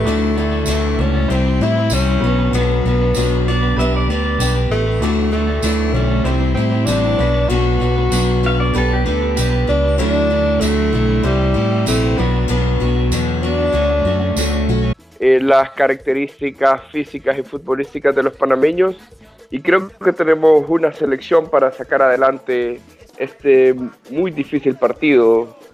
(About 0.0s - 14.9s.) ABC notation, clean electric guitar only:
X:1
M:4/4
L:1/16
Q:1/4=96
K:D
V:1 name="Clean electric guitar"
[D,E,A,DFd]2 [A,DFd] [A,DFd] [D,E,A,DFd]2 [A,DFd] [A,DFd] [=C,G,=CEG=c] [CEGc] [CEGc] [CEGc] [C,G,CEGc] [CEGc] [B,,F,B,DFB] [B,DFB] | [B,,F,B,DFB]2 [B,DFB] [B,DFB] [B,,F,B,DFB]2 [B,DFB] [B,DFB] [B,DGB] [DGB] [B,DGB] [DGB] [B,DGB] [DGB]2 [DGB] | [D,E,A,DFd]2 [A,DFd] [A,DFd] [D,E,A,DFd]2 [A,DFd] [A,DFd] [=C,G,=CEG=c] [CEGc] [CEGc] [CEGc] [C,G,CEGc] [CEGc] [B,,F,B,DFB] [B,DFB] | [B,,F,B,DFB]2 [B,DFB] [B,DFB] [B,,F,B,DFB]2 [B,DFB] [B,DFB] [B,DGB] [DGB] [B,DGB] [DGB] [B,DGB] [DGB]2 [DGB] |
[D,F,A,DE]2 [F,A,DE] [A,DE] [D,F,A,DE]2 [F,A,DE] [A,DE] [=C,E,G,EG] [G,EG] [E,G,EG] [G,EG] [C,E,G,EG] [G,EG] [B,,F,B,DF] [B,DF] | [B,,F,B,DF]2 [F,B,DF] [B,DF] [B,,F,B,DF]2 [F,B,DF] [B,DF] [D,A,CF] [A,CF] [D,A,CF] [A,CF] [D,A,CF] [A,CF]2 [A,CF] |]